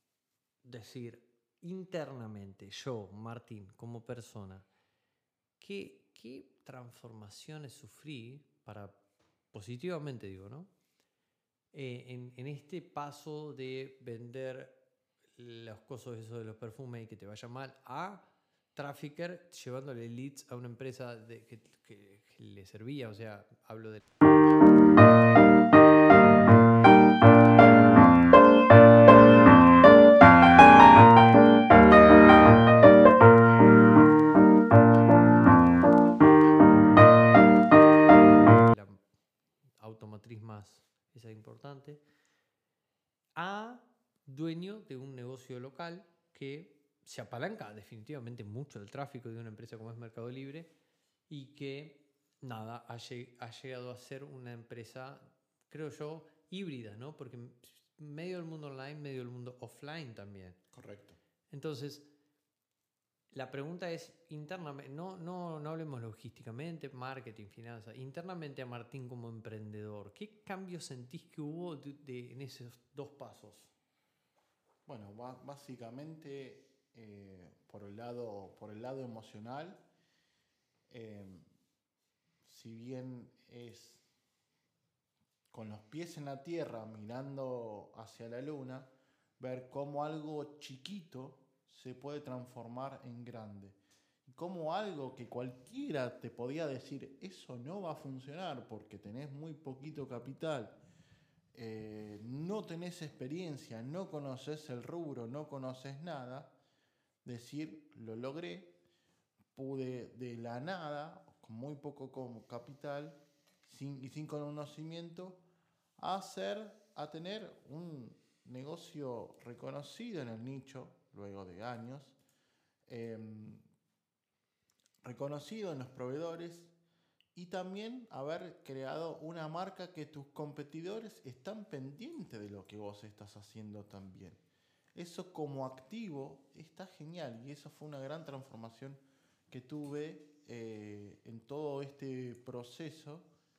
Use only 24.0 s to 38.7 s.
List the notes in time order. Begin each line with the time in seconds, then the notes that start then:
24.21 D#3 G4
24.60 G3 A#3 D#4
24.97 A#2 D#5
25.35 G3 A#3 D#4 F5
25.73 D#3 G4 D#5
26.10 G3 A#3 D#4 F5
26.47 A#2
26.84 G3 A#3 D#4 G5
27.22 A#2 D4
27.59 G#3 A#3 D4 F5
27.96 F2
28.33 G#3 A#3 D4 C5
28.70 A#2 D4 D5
29.08 G#3 A#3 D4 C5
29.46 F2
29.84 G#3 A#3 D4 D5
30.21 F2 F5
30.42 G5
30.58 G#3 A#3 D4 G#5
30.80 A#5
30.96 A#2
31.16 G5
31.33 G#3 A#3 D4
31.70 D#2 G3 F5
31.92 D#5
32.09 G3 A#3 D#4
32.29 G5
32.45 A#2
32.67 D#5
32.83 G3 A#3 D#4 D5
33.05 C5
33.20 A#2 A#4
33.59 G3 A#3 D#4
33.96 D#3
34.34 G3 A#3 D#4
34.71 A#2 D4
35.08 F3 A#3 D4
35.46 F2
35.83 F3 A#3 D4
36.20 D#3 G4
36.59 G3 A#3 D#4
36.97 A#2 D#5
37.34 G3 A#3 D#4 F5
37.71 D#3 G4 D#5
38.09 G3 A#3 D#4 F5
38.47 A#2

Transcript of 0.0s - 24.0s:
decir internamente, yo, Martín, como persona, ¿qué, qué transformaciones sufrí para, positivamente digo, ¿no? Eh, en, en este paso de vender los cosas de los perfumes y que te vaya mal a trafficker llevándole leads a una empresa que, que- que le servía, o sea, hablo de